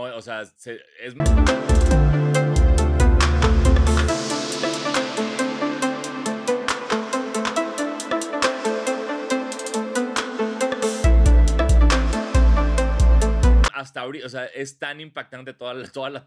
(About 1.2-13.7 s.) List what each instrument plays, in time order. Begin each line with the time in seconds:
Already playing: ambient pad C3 D3 F4, synth pluck E4 E5
1.26 808-style bass D2, kick, cross-stick, closed hi-hat
1.37 synth pluck D4 D5
1.47 synth pluck C4 C5, clap, closed hi-hat
1.69 808-style bass D2, synth pluck A3 A4, kick, closed hi-hat
1.75 closed hi-hat
1.81 closed hi-hat
1.86 closed hi-hat
1.91 808-style bass D3, synth pluck C4 C5, kick, closed hi-hat
2.13 synth pluck D4 D5
2.34 synth pluck C4 C5, closed hi-hat
2.56 808-style bass D2, kick, closed hi-hat
2.78 synth pluck A3 A4, closed hi-hat
3.00 808-style bass D2, synth pluck B3 B4, kick, closed hi-hat
3.21 clap, closed hi-hat
3.43 808-style bass D2, synth pluck A3 A4, kick, clap
3.65 808-style bass D2, synth pluck C4 C5, kick, closed hi-hat
3.76 cross-stick
3.87 synth pluck A3 A4, cross-stick, open hi-hat
3.98 clap
4.08 synth pluck E4 E5, closed hi-hat, downlifter
4.30 synth pluck D4 D5, closed hi-hat
4.52 closed hi-hat
4.63 synth pluck E4 E5, cross-stick
4.74 closed hi-hat
4.85 synth pluck D4 D5
4.95 synth pluck C4 C5, clap, closed hi-hat
5.17 synth pluck A3 A4, closed hi-hat
5.39 synth pluck C4 C5, closed hi-hat
5.61 synth pluck D4 D5
5.82 synth pluck C4 C5, closed hi-hat
6.04 closed hi-hat
6.26 synth pluck A3 A4, closed hi-hat
6.48 synth pluck B3 B4, closed hi-hat
6.69 clap, closed hi-hat
6.91 synth pluck A3 A4, clap
7.13 synth pluck C4 C5, closed hi-hat
7.34 synth pluck A3 A4, closed hi-hat
7.46 clap
7.56 synth pluck E4 E5, closed hi-hat
7.78 synth pluck D4 D5, closed hi-hat
8.00 closed hi-hat
8.11 synth pluck E4 E5, cross-stick
8.22 closed hi-hat
8.33 synth pluck D4 D5
8.43 synth pluck C4 C5, clap, closed hi-hat
8.64 synth pluck A3 A4, closed hi-hat
8.86 synth pluck C4 C5, closed hi-hat
9.09 synth pluck D4 D5
9.30 synth pluck C4 C5, closed hi-hat
9.52 closed hi-hat
9.59 closed hi-hat
9.66 closed hi-hat
9.74 synth pluck A3 A4, closed hi-hat
9.95 synth pluck B3 B4, closed hi-hat
10.17 clap, closed hi-hat
10.39 synth pluck A3 A4
10.61 synth pluck C4 C5, closed hi-hat
10.72 cross-stick
10.82 synth pluck A3 A4, cross-stick, open hi-hat
11.04 808-style bass A1, synth pluck E4 E5, kick, closed hi-hat
11.26 808-style bass A1, synth pluck D4 D5, kick, closed hi-hat
11.48 closed hi-hat
11.59 808-style bass C2, synth pluck E4 E5, cross-stick
11.69 808-style bass A1, kick, closed hi-hat
11.81 synth pluck D4 D5
11.91 synth pluck C4 C5, clap, closed hi-hat
12.13 synth pluck A3 A4, closed hi-hat
12.34 808-style bass A1, synth pluck C4 C5, kick, closed hi-hat
12.57 synth pluck D4 D5
12.78 synth pluck C4 C5, closed hi-hat
13.00 808-style bass A1, kick, closed hi-hat
13.21 synth pluck A3 A4, closed hi-hat
13.43 808-style bass A1, synth pluck B3 B4, kick, closed hi-hat
13.65 clap, closed hi-hat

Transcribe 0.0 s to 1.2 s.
o sea, es